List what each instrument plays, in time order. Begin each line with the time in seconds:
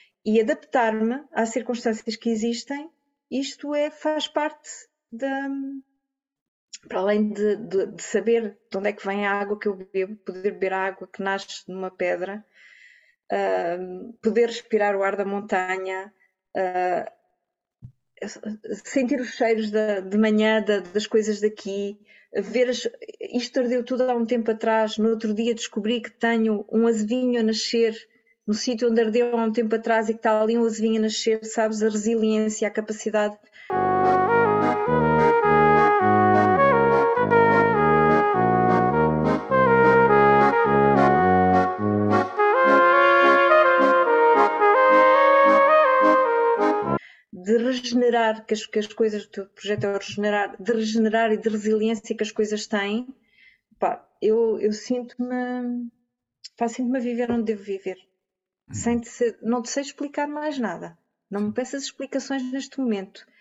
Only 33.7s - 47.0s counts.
33.71 tuba G1, flugelhorn F#4
34.02 accordion A#3 C#4 F#4
34.28 tuba G#1, flugelhorn A#4
34.45 flugelhorn G#4
34.60 accordion B3 D#4 G#4
34.86 tuba D#2, flugelhorn B4
35.01 flugelhorn A#4
35.16 accordion B3 D#4 G#4
35.42 tuba D#2, flugelhorn G#4
35.74 accordion A#3 D#4 F#4
35.99 tuba G#2, flugelhorn F#4
36.32 accordion A#3 D#4 F#4
36.57 tuba C#2, flugelhorn C#5
36.72 flugelhorn A#4
36.89 accordion G#3 C#4 F4
37.15 tuba G#1, flugelhorn B4
37.31 flugelhorn A#4
37.48 accordion G#3 C#4 F4
37.74 tuba D#2, flugelhorn G#4
38.07 accordion F#3 A#3 D#4
38.34 tuba A#1, flugelhorn F#4
38.66 accordion F#3 A#3 D#4
38.92 tuba D#2, flugelhorn A#4
39.23 accordion G#3 C4 D#4
39.50 tuba C2, flugelhorn C5
39.67 flugelhorn A#4
39.81 accordion G#3 C4 D#4
40.07 tuba C#2, flugelhorn G#4
40.38 accordion G#3 C#4 F#4
40.51 flugelhorn A#4
40.66 tuba C#2, flugelhorn G#4
40.94 accordion G#3 C#4 F4, flugelhorn F#4
41.21 tuba F#2
41.52 accordion A#3 C#4 F#4
41.79 tuba G#2
42.09 accordion A#3 C#4 F#4
42.37 trumpet F4, flugelhorn G#4
42.54 flugelhorn C5
42.65 accordion G#3 C#4 F4
42.93 flugelhorn C#5
43.22 accordion G#3 C#4 F4
43.50 flugelhorn D#5
43.64 flugelhorn C5
43.79 accordion G#3 C#4 F4
44.05 trumpet D#4, flugelhorn A#4
44.35 accordion G#3 C#4 F4, flugelhorn G#4
44.60 trumpet D#4, flugelhorn G#4
44.74 flugelhorn C5
44.90 accordion G#3 C4 D#4
45.14 flugelhorn C#5
45.45 accordion G#3 C4 D#4
45.68 flugelhorn D#5
45.85 flugelhorn C5
46.01 accordion G#3 C4 D#4
46.25 flugelhorn A#4
46.57 accordion G#3 C4 D#4, flugelhorn G#4
46.84 tuba C#2, trumpet F4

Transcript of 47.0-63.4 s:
de regenerar, que as, que as coisas, o teu projeto é regenerar, de regenerar e de resiliência que as coisas têm, pá, eu, eu sinto-me, sinto-me a viver onde devo viver. Uhum. Sem te ser, não te sei explicar mais nada. Não me peças explicações neste momento.